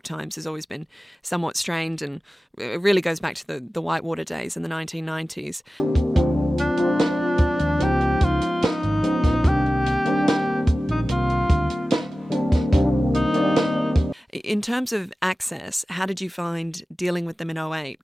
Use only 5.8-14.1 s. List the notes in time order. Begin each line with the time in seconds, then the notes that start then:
Already playing: D#3 A#3 C4 D4 G4
5.96 kick, closed hi-hat
6.14 D2 F3 G#3 C4 D4 F4, kick, closed hi-hat
6.58 D4, closed hi-hat
6.76 F3 G#3 C4 D4 F4, closed hi-hat
6.99 snare, closed hi-hat
7.38 muted fingered electric bass stroke, kick, closed hi-hat
7.59 D#2, closed hi-hat
7.79 C#2 F3 G#3 B3 C#4 D#4, closed hi-hat
7.84 G4
8.01 closed hi-hat
8.21 C#2 F4, kick, closed hi-hat
8.41 closed hi-hat
8.62 D#4, muted fingered electric bass stroke, snare, closed hi-hat
8.83 G#1, closed hi-hat
9.02 F3 G#3 B3 C#4 D#4, closed hi-hat
9.24 A#1, kick, snare, closed hi-hat
9.43 C2 D#3 G3 A#3 C4 D4, kick, closed hi-hat
9.48 G4
9.66 closed hi-hat
9.86 closed hi-hat
10.05 D#3 G3 A#3 C4 D4, closed hi-hat
10.28 G4, snare, closed hi-hat
10.67 muted fingered electric bass stroke, kick, closed hi-hat
10.88 A#1 D#4, closed hi-hat
11.09 C2 F4, closed hi-hat
11.30 closed hi-hat
11.50 D2, kick, closed hi-hat
11.70 closed hi-hat
11.91 snare, closed hi-hat
12.11 closed hi-hat
12.30 D#3 G3 A#3 C4 D4, closed hi-hat
12.52 kick, snare, closed hi-hat
12.71 C2 D#3 G3 A#3 C4 D4, kick, closed hi-hat
13.14 D#4, closed hi-hat
13.33 D#3 G3 A#3 C4 D5, closed hi-hat
13.56 snare, closed hi-hat
13.95 muted fingered electric bass stroke, kick, closed hi-hat